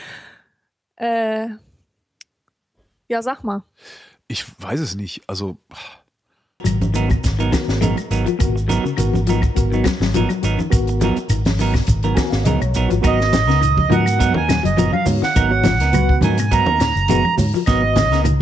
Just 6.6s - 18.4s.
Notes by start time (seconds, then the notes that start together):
6.64 G#1 F#3, closed hi-hat, claves, shekere
6.81 muted clean electric guitar stroke, closed hi-hat, high conga, shekere
6.94 D#3 F#3 B3 D#4 A#4, closed hi-hat, shekere
7.09 B2, muted clean electric guitar stroke, kick, claves, shekere
7.24 G#1, muted clean electric guitar stroke, kick, snare, closed hi-hat, shekere
7.39 D#3 F#3 B3 D#4 A#4, closed hi-hat, shekere
7.52 D#3 B3 F#4 A#4, muted clean electric guitar stroke, kick, snare, closed hi-hat, high conga, claves, shekere
7.68 G#1, snare, shekere
7.81 F#3 G#3 B3 D#4 A#4, closed hi-hat, high conga, shekere
7.97 muted clean electric guitar stroke, closed hi-hat, claves, shekere
8.10 G#1 F#3 B3 D#4 A#4, closed hi-hat, shekere
8.24 F3 F#4 A#4, muted clean electric guitar stroke, closed hi-hat, shekere
8.38 G#1 B2 B3 F#4 A#4, kick, closed hi-hat, claves, shekere
8.56 muted clean electric guitar stroke, shekere
8.68 F#3 B3 D#4 A#4, muted clean electric guitar stroke, closed hi-hat, high conga, shekere
8.83 C#3 F#4 A#4, muted fingered electric bass stroke, muted clean electric guitar stroke, shekere
8.97 G#1 D#3 B3 F#4 A#4, closed hi-hat, claves, shekere
9.13 muted clean electric guitar stroke, high conga, shekere
9.27 F3 F#3 B3 D#4 A#4, closed hi-hat, shekere
9.42 muted clean electric guitar stroke, kick, claves, shekere
9.55 G#1 B3 F#4 A#4, muted clean electric guitar stroke, kick, closed hi-hat, shekere
9.72 D#3 F#3 B3 D#4, shekere
9.84 F#3, muted clean electric guitar stroke, kick, snare, closed hi-hat, high conga, claves, shekere
10.00 G#1 F#3, snare, shekere
10.14 F3 F#3 B3 D#4 A#4, closed hi-hat, high conga, shekere
10.29 F#3, muted clean electric guitar stroke, closed hi-hat, claves, shekere
10.42 G#1 F#3 B3 D#4 F#4 A#4, closed hi-hat, shekere
10.59 D#3, muted clean electric guitar stroke, high conga, shekere
10.70 G#1 B3 F#4 A#4, kick, closed hi-hat, claves, shekere
10.87 muted clean electric guitar stroke, closed hi-hat, shekere
11.01 F3 F#3 B3 D#4 A#4, closed hi-hat, high conga, shekere
11.16 muted fingered electric bass stroke, muted clean electric guitar stroke, closed hi-hat, shekere
11.29 G#1 D#3, closed hi-hat, claves, shekere
11.45 muted clean electric guitar stroke, snare, closed hi-hat, high conga, shekere
11.58 D#3 F#3 B3 D#4 A#4, open hi-hat, shekere
11.74 B2, muted clean electric guitar stroke, kick, snare, claves, shekere
11.87 G#1, muted clean electric guitar stroke, kick, closed hi-hat, shekere
12.03 D#3 F#3 B3 A#4, muted clean electric guitar stroke, closed hi-hat, shekere
12.14 D#3 B3 F#4 A#4 G#5, muted clean electric guitar stroke, kick, snare, closed hi-hat, high conga, claves, shekere
12.30 G#1 F5, snare, shekere
12.44 C#2 F#3 G#3 B3 D#4 A#4 D#5, closed hi-hat, high conga, shekere
12.60 B1 C#5, muted clean electric guitar stroke, closed hi-hat, claves, shekere
12.74 A#1 F#3 B3 D#4 A#4, closed hi-hat, shekere
12.88 G#1 F3 F#4 B4, muted clean electric guitar stroke, closed hi-hat, shekere
13.01 G#1 F#3 B3 D#4 F#4 A#4, muted clean electric guitar stroke, kick, closed hi-hat, claves, shekere
13.07 D#5
13.20 muted clean electric guitar stroke, snare
13.33 D#3, muted clean electric guitar stroke, snare, closed hi-hat, high conga, shekere
13.47 C#2 C#3 B3 D#4 A#4, snare, shekere
13.61 D#3, muted clean electric guitar stroke, closed hi-hat, claves, shekere
13.77 kick, high conga
13.89 G#2 F3 F#3 B3 D#4 F#4 A#4 F#5, closed hi-hat, high conga, low conga, shekere
14.06 muted clean electric guitar stroke, closed hi-hat, claves, shekere
14.19 F#3 B3 D#4 A#4, kick, closed hi-hat, shekere
14.34 D#2 D#3 B3 D#4 A#4 G#5, high conga
14.49 F#3, muted clean electric guitar stroke, snare, closed hi-hat, claves, shekere
14.63 F#1 F#3 D#5, closed hi-hat, shekere
14.77 F3 F#3 B3 D#4 A#4, closed hi-hat, high conga, shekere
14.93 F#3 F5, muted clean electric guitar stroke, high conga, claves
15.05 G#2 B3 F#4 C#5, muted clean electric guitar stroke, open hi-hat, low conga, shekere
15.21 D#3 F#5, muted fingered electric bass stroke, muted clean electric guitar stroke, snare, shekere
15.35 G#1 F#3 B3 D#4 A#4, kick, closed hi-hat, claves, shekere
15.50 B3 F#4 C#5, muted clean electric guitar stroke
15.63 F3, muted clean electric guitar stroke, snare, closed hi-hat, high conga, low conga, shekere
15.80 C#2 B3 D#4 A#4, snare, closed hi-hat, shekere
15.93 F#3 B3 F#4 B4, muted clean electric guitar stroke, closed hi-hat, low conga, claves, shekere
16.09 kick
16.21 G#2 D#3 F#3 B3 D#4 A#4 G#5, closed hi-hat, high conga, low conga, shekere
16.38 B2, muted clean electric guitar stroke, closed hi-hat, claves, shekere
16.51 F#3 B3 D#4 A#4 A#5, kick, closed hi-hat, shekere
16.66 D#2 B3 D#4 A#4, high conga
16.80 D#3, muted clean electric guitar stroke, snare, closed hi-hat, claves, shekere
16.95 F#1, shekere
17.08 F#3 G#3 B3 D#4 F#4 A#4 B4, closed hi-hat, high conga, shekere
17.24 muted clean electric guitar stroke, high conga, claves
17.37 G#2 F#4 C#5, muted clean electric guitar stroke, open hi-hat, low conga, shekere
17.53 F3 F#4 A#4, muted fingered electric bass stroke, muted clean electric guitar stroke, shekere
17.66 G#1 B2 F#3 B3 D#4 F#4 A#4 B4 D#5, kick, snare, closed hi-hat, claves, shekere
17.84 muted clean electric guitar stroke
17.96 D#3, muted clean electric guitar stroke, snare, closed hi-hat, high conga, low conga, shekere
18.11 C#2 C#3 B3 D#4 A#4, snare, shekere
18.24 D#3, muted clean electric guitar stroke, closed hi-hat, low conga, claves, shekere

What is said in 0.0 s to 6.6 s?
Äh, ja, sag mal. Ich weiß es nicht. Also